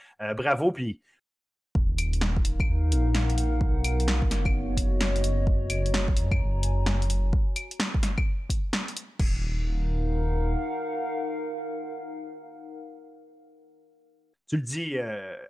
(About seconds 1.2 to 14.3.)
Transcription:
1.75 D#1 D#4, kick
1.90 F5
1.97 A#4, closed hi-hat, claves
2.13 closed hi-hat
2.21 snare
2.37 kick
2.45 closed hi-hat
2.60 F#5, kick, claves
2.68 D#2
2.92 A#1, closed hi-hat
3.15 snare
3.30 closed hi-hat
3.38 closed hi-hat
3.61 B1 B3, kick
3.76 F#4
3.84 closed hi-hat, claves
4.00 closed hi-hat
4.08 C#5, snare
4.22 kick
4.31 F#1, snare, closed hi-hat
4.45 D#5, kick, claves
4.77 F#1, kick, closed hi-hat
5.01 snare
5.16 closed hi-hat
5.24 F#1, closed hi-hat
5.47 kick
5.68 A#5, closed hi-hat, claves
5.86 closed hi-hat
5.94 snare
5.99 G#5
6.08 kick
6.17 F#2, closed hi-hat
6.31 kick, claves
6.40 F#1
6.63 closed hi-hat
6.86 snare
7.02 closed hi-hat
7.10 closed hi-hat
7.33 kick
7.56 closed hi-hat, claves
7.71 closed hi-hat
7.80 snare
7.94 kick
8.03 snare, closed hi-hat
8.18 kick, claves
8.50 kick, closed hi-hat
8.73 snare
8.88 closed hi-hat
8.97 closed hi-hat
9.20 D#1 D#4, kick, crash
9.29 A#4
9.36 F5
9.42 F#5

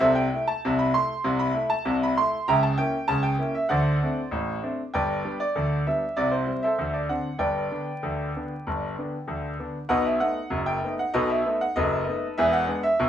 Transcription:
0.00 C2 C3 A4 C5 E5
0.15 G5
0.33 A3 E4
0.48 A5
0.65 C2 C3
0.79 B5
0.94 A3 E4 C6
1.24 C2 C3
1.39 B5
1.54 A3 E4
1.70 A5
1.85 C2 C3
2.03 B5
2.18 A3 E4 C6
2.48 C#2 C#3 E5 G5 A#5
2.63 A5
2.78 A#3 C#4 E4 G5
3.08 C#2 C#3 A5
3.23 G5
3.39 A#3 C#4 E4
3.55 E5
3.69 D2 D3 C5 D5 F#5
4.02 A3 C4 D4
4.31 A1 A2
4.62 A3 C4 D4
4.94 G1 G2 B4 D5 G5
5.25 G3 B3 D4
5.40 D5
5.56 D2 D3
5.87 G3 B3 D4 E5
6.17 C2 C3 D5
6.31 C5
6.47 G3 C4 E4
6.62 A4 C5 E5
6.78 D2 D3
6.94 D5
7.09 D3 C4 D4 F#5
7.39 G1 G2 B4 D5 G5
7.71 D3 B3 D4
8.03 D2 D3
8.36 D3 B3 D4
8.67 G1 G2
8.98 D3 B3 D4
9.28 D2 D3
9.59 D3 B3 D4
9.89 B1 B2 B4 D#5 F#5
10.06 E5
10.20 A3 B3 D#4 F#5
10.50 F#1 F#2
10.66 G5
10.84 A3 B3 D#4
10.99 F#5
11.14 B1 B2 A4 B4 D#5
11.30 E5
11.46 A3 B3 D#4
11.61 F#5
11.76 F#1 F#2 A4 B4 D#5
12.08 A3 B3 D#4
12.38 E1 E2 G#4 B4 E5
12.53 F#5
12.68 G#3 B3 D4
12.83 E5
13.00 B1 B2

